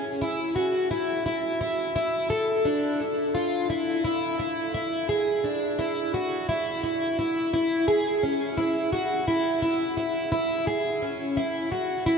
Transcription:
0.00 0.21 C#4 medium
0.22 0.55 E4 medium
0.56 0.90 F#4 medium
0.91 1.25 E4 medium
1.26 1.60 E4 medium
1.61 1.94 E4 medium
1.96 2.30 E4 medium
2.30 2.65 A4 medium
2.65 3.00 D4 medium
3.00 3.34 E4 medium
3.35 3.69 F4 medium
3.70 4.03 E4 medium
4.05 4.38 E4 medium
4.39 4.73 E4 medium
4.74 5.09 E4 medium
5.09 5.44 G#4 medium
5.44 5.79 D4 medium
5.79 6.14 E4 medium
6.14 6.48 F#4 medium
6.49 6.82 E4 medium
6.84 7.18 E4 medium
7.19 7.52 E4 medium
7.53 7.88 E4 medium
7.88 8.23 G#4 medium
8.23 8.58 C#4 medium
8.58 8.92 E4 medium
8.92 9.27 F#4 medium
9.28 9.61 E4 medium
9.62 9.96 E4 medium
9.97 10.31 E4 medium
10.32 10.67 E4 medium
10.67 11.02 G#4 medium
11.02 11.37 C#4 medium
11.37 11.71 E4 medium
11.72 12.06 F#4 medium
12.06 12.17 E4 medium

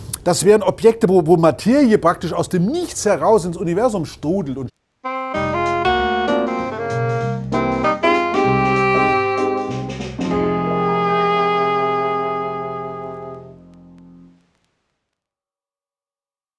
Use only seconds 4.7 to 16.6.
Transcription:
5.05 5.33 C4 medium
5.34 5.93 F1 medium
5.34 5.56 G3 medium
5.34 5.55 D#4 medium
5.34 kick soft
5.34 open hi-hat soft
5.54 5.84 G#3 medium
5.54 5.84 F4 medium
5.66 closed hi-hat soft
5.84 6.24 A#3 medium
5.84 6.24 F#4 medium
5.84 kick medium
5.84 ride medium
5.97 6.55 D2 medium
6.27 6.46 F3 medium
6.27 6.58 A#3 medium
6.27 6.59 C4 medium
6.27 6.46 D4 medium
6.27 6.59 F4 medium
6.27 6.59 F#4 medium
6.27 closed hi-hat soft
6.46 6.68 F3 medium
6.46 6.68 C4 medium
6.46 open hi-hat soft
6.58 6.87 G1 medium
6.58 kick soft
6.58 open hi-hat soft
6.69 6.81 C3 medium
6.69 6.80 A3 medium
6.78 7.21 C#3 medium
6.78 7.40 A#3 medium
6.89 7.18 B1 medium
6.89 closed hi-hat soft
7.09 open hi-hat soft
7.20 7.79 C2 medium
7.20 kick soft
7.20 open hi-hat soft
7.52 7.81 E3 medium
7.52 7.83 A#3 medium
7.52 7.83 C4 soft
7.52 7.81 C4 medium
7.52 7.83 E4 medium
7.52 7.84 G4 medium
7.52 closed hi-hat soft
7.72 open hi-hat soft
7.83 8.42 F2 medium
7.83 7.92 G3 medium
7.83 7.93 D#4 medium
7.83 kick soft
7.83 open hi-hat soft
8.01 8.34 G#3 medium
8.01 8.13 G#3 medium
8.01 8.13 C4 medium
8.01 8.13 D#4 medium
8.01 8.36 F4 loud
8.01 8.13 G4 medium
8.14 closed hi-hat soft
8.33 8.73 G#3 medium
8.33 9.99 C4 medium
8.33 8.73 C4 medium
8.33 8.74 D#4 medium
8.33 10.00 G4 loud
8.33 8.75 G4 medium
8.33 snare medium
8.33 ride medium
8.44 9.03 C2 medium
8.64 snare soft
8.76 closed hi-hat medium
8.94 9.05 G#3 medium
8.94 9.05 C4 medium
8.94 9.06 D#4 medium
8.94 9.06 G4 medium
8.94 open hi-hat soft
9.06 9.65 G#1 medium
9.06 kick soft
9.06 open hi-hat soft
9.37 9.84 G#3 medium
9.37 9.84 C4 soft
9.37 9.85 D#4 medium
9.37 9.85 G4 medium
9.37 closed hi-hat medium
9.57 open hi-hat soft
9.67 10.15 C2 medium
9.67 snare soft
9.88 snare medium
9.99 snare medium
10.18 14.20 F2 medium
10.18 muted upright bass stroke soft
10.18 snare medium
10.25 14.24 F3 medium
10.31 14.23 F1 medium
10.31 13.53 C3 medium
10.31 14.27 G#3 medium
10.31 13.53 G#4 loud
10.31 kick soft
10.31 crash medium
10.37 14.30 D#4 medium
10.43 14.33 G#4 medium
10.64 14.24 A#4 soft
10.70 14.27 D#5 soft
10.79 14.31 G5 soft
10.88 14.36 A#5 soft
10.98 14.41 D#6 soft
11.08 14.46 G6 soft
11.20 14.52 A#6 soft

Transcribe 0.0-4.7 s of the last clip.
das wären Objekte, wo, wo Materie praktisch aus dem Nichts heraus ins Universum strudelt und